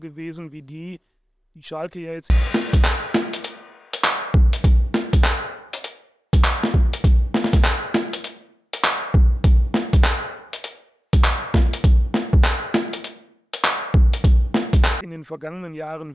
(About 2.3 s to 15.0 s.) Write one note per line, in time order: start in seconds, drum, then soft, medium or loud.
2.54 snare soft
2.73 kick loud
2.73 closed hi-hat medium
2.84 clap loud
2.84 closed hi-hat medium
3.14 snare medium
3.33 closed hi-hat medium
3.44 closed hi-hat medium
3.93 closed hi-hat medium
4.04 clap loud
4.04 closed hi-hat medium
4.34 kick loud
4.53 closed hi-hat medium
4.64 kick loud
4.64 closed hi-hat medium
4.94 snare soft
5.13 kick loud
5.13 closed hi-hat medium
5.24 clap loud
5.24 closed hi-hat medium
5.73 closed hi-hat medium
5.84 closed hi-hat medium
6.33 kick loud
6.33 closed hi-hat medium
6.44 clap loud
6.44 closed hi-hat medium
6.63 snare soft
6.74 kick medium
6.93 closed hi-hat medium
7.04 kick loud
7.04 closed hi-hat medium
7.34 snare soft
7.44 snare soft
7.53 kick loud
7.53 snare soft
7.53 closed hi-hat medium
7.64 clap loud
7.64 closed hi-hat medium
7.94 snare soft
8.13 closed hi-hat medium
8.24 closed hi-hat medium
8.73 closed hi-hat medium
8.84 clap loud
8.84 closed hi-hat medium
9.14 kick loud
9.44 kick loud
9.44 closed hi-hat medium
9.74 snare soft
9.93 kick loud
9.93 closed hi-hat medium
10.04 clap loud
10.04 closed hi-hat medium
10.53 closed hi-hat medium
10.64 closed hi-hat medium
11.13 kick loud
11.13 closed hi-hat medium
11.24 clap loud
11.24 closed hi-hat medium
11.54 kick medium
11.54 snare soft
11.73 closed hi-hat medium
11.84 kick loud
11.84 closed hi-hat medium
12.14 snare soft
12.33 kick loud
12.44 clap loud
12.44 closed hi-hat medium
12.74 snare medium
12.93 closed hi-hat medium
13.04 closed hi-hat medium
13.53 closed hi-hat medium
13.64 clap loud
13.64 closed hi-hat medium
13.94 kick loud
14.13 closed hi-hat medium
14.24 kick loud
14.24 closed hi-hat medium
14.54 snare soft
14.73 kick loud
14.73 closed hi-hat medium
14.84 clap loud
14.84 closed hi-hat medium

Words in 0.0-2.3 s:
gewesen, wie die, die Schalke ja jetzt